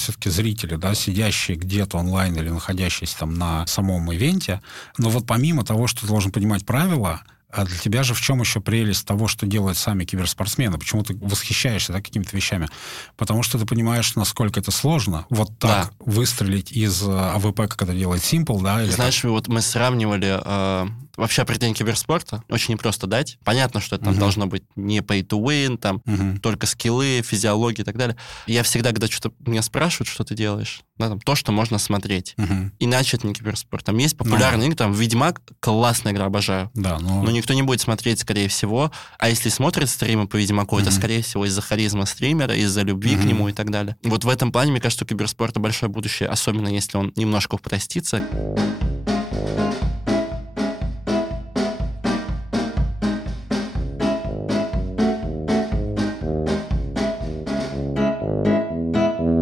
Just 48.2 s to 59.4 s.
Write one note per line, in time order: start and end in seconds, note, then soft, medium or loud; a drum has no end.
48.32 48.64 G#1 medium
48.32 kick soft
48.56 48.68 G#3 medium
48.56 48.68 C4 medium
48.56 48.68 D#4 medium
48.56 snare medium
48.81 48.98 C#2 medium
48.81 kick medium
49.07 49.18 G#3 medium
49.07 49.18 C#4 medium
49.07 49.18 F4 medium
49.07 snare medium
49.19 snare soft
49.31 49.64 G#1 loud
49.31 kick soft
49.31 snare soft
49.45 snare soft
49.57 49.68 G#3 medium
49.57 49.68 C#4 medium
49.57 49.68 F4 medium
49.57 snare soft
49.70 snare medium
49.82 kick medium
50.06 50.18 G#3 medium
50.06 50.18 C#4 medium
50.06 50.18 E4 medium
50.06 snare medium
50.32 kick soft
50.56 50.67 G#3 medium
50.56 50.67 C#4 medium
50.56 50.68 E4 medium
50.56 snare medium
50.82 kick medium
51.07 51.17 G#3 medium
51.07 51.17 B3 medium
51.07 51.18 E4 medium
51.07 snare medium
51.31 kick soft
51.56 51.66 G#3 medium
51.56 51.66 B3 medium
51.56 51.67 E4 medium
51.56 snare medium
51.80 kick medium
52.04 52.15 G3 medium
52.04 52.15 A#3 medium
52.04 52.16 D#4 medium
52.04 snare medium
52.29 kick medium
52.53 52.64 G3 medium
52.53 52.64 A#3 medium
52.53 52.64 D#4 medium
52.53 snare medium
52.77 kick medium
53.02 53.13 G#3 medium
53.02 53.13 C4 medium
53.02 53.13 D#4 medium
53.02 snare medium
53.26 kick soft
53.26 snare soft
53.50 53.62 G#3 medium
53.50 53.62 C4 medium
53.50 53.62 D#4 medium
53.50 snare medium
53.63 snare soft
53.75 54.07 C#2 medium
53.75 kick medium
54.00 54.11 G#3 medium
54.00 54.11 C#4 medium
54.00 54.11 E4 medium
54.00 snare medium
54.24 54.56 G#1 medium
54.24 kick soft
54.49 54.60 G#3 medium
54.49 54.60 C#4 medium
54.49 54.60 E4 medium
54.49 snare medium
54.73 55.05 F#2 medium
54.73 kick medium
54.98 55.09 A3 medium
54.98 55.09 C#4 medium
54.98 55.10 F#4 medium
54.98 snare medium
55.22 55.54 D#2 medium
55.22 kick soft
55.48 55.59 A3 medium
55.48 55.59 C#4 medium
55.48 55.59 F#4 medium
55.48 snare medium
55.60 snare soft
55.72 56.04 G#2 medium
55.72 kick medium
55.96 56.08 G#3 medium
55.96 56.08 C4 medium
55.96 56.08 D#4 medium
55.96 snare medium
56.21 56.53 D#2 loud
56.21 kick soft
56.46 56.57 G#3 medium
56.46 56.58 C4 medium
56.46 56.58 D#4 medium
56.46 snare medium
56.59 snare soft
56.71 57.03 C#2 medium
56.71 kick medium
56.96 57.07 G#3 medium
56.96 57.07 C#4 medium
56.96 57.07 E4 medium
56.96 snare medium
57.20 57.43 D#2 medium
57.20 kick soft
57.20 snare soft
57.46 57.68 C#2 medium
57.46 57.57 G#3 medium
57.46 57.58 C#4 medium
57.46 57.58 E4 medium
57.46 snare soft
57.58 snare soft
57.71 58.03 C#2 medium
57.96 58.07 G#3 medium
57.96 58.07 C#4 medium
57.96 58.07 E4 medium
58.20 58.52 G#1 loud
58.45 58.56 G#3 medium
58.45 58.56 C#4 medium
58.45 58.56 E4 medium
58.70 59.01 E2 medium
58.94 59.04 G#3 medium
58.94 59.05 B3 medium
58.94 59.05 E4 loud
59.18 59.41 E2 loud